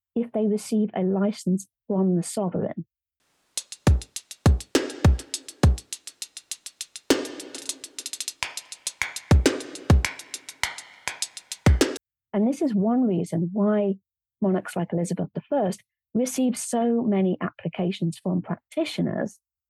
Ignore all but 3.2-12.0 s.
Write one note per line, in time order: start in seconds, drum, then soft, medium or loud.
3.57 closed hi-hat medium
3.72 closed hi-hat soft
3.87 kick loud
3.87 closed hi-hat medium
4.02 closed hi-hat soft
4.16 closed hi-hat medium
4.31 closed hi-hat soft
4.46 kick loud
4.46 closed hi-hat medium
4.60 closed hi-hat soft
4.75 snare loud
4.75 closed hi-hat medium
4.90 closed hi-hat soft
5.04 kick loud
5.04 closed hi-hat soft
5.19 closed hi-hat soft
5.34 closed hi-hat medium
5.49 closed hi-hat soft
5.63 kick loud
5.63 closed hi-hat medium
5.78 closed hi-hat soft
5.93 closed hi-hat medium
6.07 closed hi-hat soft
6.22 closed hi-hat medium
6.37 closed hi-hat soft
6.51 closed hi-hat medium
6.66 closed hi-hat soft
6.81 closed hi-hat medium
6.96 closed hi-hat soft
7.10 snare loud
7.10 closed hi-hat medium
7.25 closed hi-hat soft
7.40 closed hi-hat soft
7.55 closed hi-hat soft
7.58 closed hi-hat soft
7.62 closed hi-hat soft
7.66 closed hi-hat soft
7.69 closed hi-hat medium
7.84 closed hi-hat soft
7.99 closed hi-hat medium
8.06 closed hi-hat medium
8.13 closed hi-hat medium
8.20 closed hi-hat medium
8.28 closed hi-hat loud
8.43 finger snap medium
8.43 closed hi-hat soft
8.57 closed hi-hat medium
8.72 closed hi-hat soft
8.87 closed hi-hat medium
9.02 finger snap medium
9.02 closed hi-hat soft
9.16 closed hi-hat medium
9.31 kick loud
9.31 closed hi-hat soft
9.46 finger snap medium
9.46 snare loud
9.46 closed hi-hat medium
9.60 closed hi-hat soft
9.75 closed hi-hat soft
9.90 kick loud
9.90 closed hi-hat soft
10.05 finger snap medium
10.05 closed hi-hat medium
10.19 closed hi-hat soft
10.34 closed hi-hat medium
10.49 closed hi-hat soft
10.63 finger snap medium
10.63 closed hi-hat loud
10.78 closed hi-hat soft
11.08 finger snap soft
11.08 closed hi-hat medium
11.22 closed hi-hat medium
11.37 closed hi-hat soft
11.52 closed hi-hat medium
11.66 finger snap soft
11.66 kick loud
11.66 closed hi-hat soft
11.81 snare loud
11.81 closed hi-hat loud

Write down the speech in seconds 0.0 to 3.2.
if they receive a license from the sovereign.